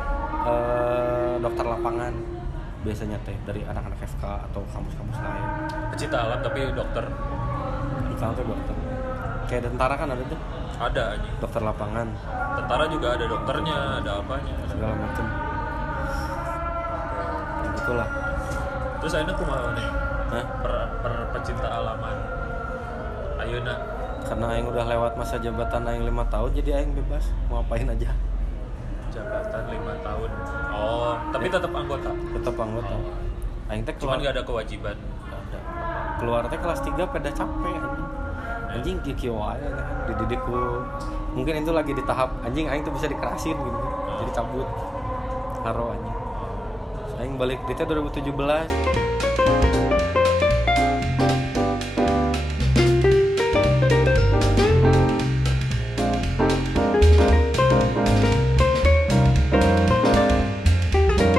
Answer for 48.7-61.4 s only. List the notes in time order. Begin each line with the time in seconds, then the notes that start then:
Already playing: D#2 A#3 C#4 A#4
48.70 F4 G4
48.84 C5, ride
48.93 A#1 A#4, ride
49.20 C#5, cross-stick, hi-hat pedal, ride
49.36 C5, ride
49.45 A#1 C4 D4 F4 G#4, ride
49.62 A#4, kick, ride
49.72 C4 D4 F4 G4, hi-hat pedal
49.91 D5
49.97 F2, ride
50.16 C5
50.25 cross-stick, hi-hat pedal, ride
50.40 D5, ride
50.49 A#1, ride
50.67 F5
50.76 C4 D4 F4 G#4, hi-hat pedal, ride
51.02 F1, ride
51.18 C4 D4 F4 G4, snare
51.29 cross-stick, hi-hat pedal, ride
51.45 muted upright bass stroke
51.54 G1 B3 D4 F4 G4, ride
51.81 hi-hat pedal, ride
51.97 B3 D4 F4 G4, ride
52.06 D2, ride
52.34 cross-stick, hi-hat pedal, ride
52.50 ride
52.59 C2, snare, ride
52.76 F4, snare, ride
52.86 hi-hat pedal
53.01 G4, ride
53.11 G1, ride
53.37 A#4, cross-stick, hi-hat pedal, ride
53.52 G2 A#3 D4 D#4 G4 D5, ride
53.63 C2, ride
53.82 C5
53.89 A#3 D4 D#4 G4 A#4, hi-hat pedal, ride
54.06 C5, ride
54.15 G1 A#4, ride
54.32 A#3 D4 D#4 G4
54.41 G1, cross-stick, hi-hat pedal, ride
54.57 A4, snare, ride
54.67 F1
54.83 A3 C4 D#4 G4
54.93 hi-hat pedal, ride
55.09 ride
55.19 C2, ride
55.45 cross-stick, hi-hat pedal, ride
55.61 C2, ride
55.70 A#1, ride
55.97 G#3 C4 D4 F4, hi-hat pedal, ride
56.13 ride
56.23 F1, ride
56.39 A3 C4 D#4 G4
56.49 cross-stick, hi-hat pedal, ride
56.66 ride
56.75 F2 G#3 C4 D4 F4 A#4, ride
56.94 G#4
57.01 D#2, hi-hat pedal, ride
57.12 snare
57.18 G#3 C4 D4 F4 A#4, snare, ride
57.28 D2, ride
57.33 A#4
57.54 C2, hi-hat pedal, ride
57.58 C5
57.70 G#3 C4 D4 F4 A#4, ride
57.79 A#1, ride
57.95 G#3 C4 D4 F4 A#4
58.06 G#1, hi-hat pedal, ride
58.15 snare
58.22 A#4, snare, ride
58.31 C2, ride
58.57 D2 C5, hi-hat pedal, ride
58.74 snare
58.83 D#2 C#5, ride
59.08 C2 G3 C#4 D#4 F4 A#4, hi-hat pedal, ride
59.25 kick, ride
59.35 C#2, ride
59.52 G3 C#4 D#4 F4 A#4 C5
59.61 F2, hi-hat pedal, ride
59.77 ride
59.87 A#2 C5, ride
60.03 G#3 C4 D4 F4 A#4, snare
60.13 G#2, hi-hat pedal, ride
60.17 D5
60.29 kick, ride
60.39 G2
60.65 F2, hi-hat pedal, ride
60.82 ride
60.92 D#2 G4, ride
61.08 G#4, kick
61.17 F2 G3 C#4 D#4 F4 A#4, hi-hat pedal, ride
61.34 ride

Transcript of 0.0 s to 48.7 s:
eh, dokter lapangan biasanya teh dari anak-anak FK atau kampus-kampus lain Pecinta alam tapi dokter sana tuh dokter kayak tentara kan ada tuh ada aja. dokter lapangan Tentara juga ada dokternya, ada apanya. Ada. segala macem itulah Terus akhirnya kumaha nih? Per, per pecinta alaman. Ayeuna karena Aing udah lewat masa jabatan Aing lima tahun jadi Aing bebas. Mau ngapain aja. Jabatan lima tahun. Oh, tapi tetap anggota. tetap anggota. Aing teh Cuman keluar nggak ada kewajiban. Nggak ada. keluar teh kelas 3 pada capek anjing. Anjing kiki wae kan. Dididik ku mungkin itu lagi di tahap anjing aing tuh bisa dikerasin gitu. Jadi cabut. Haro anjing. Aing balik di teh 2017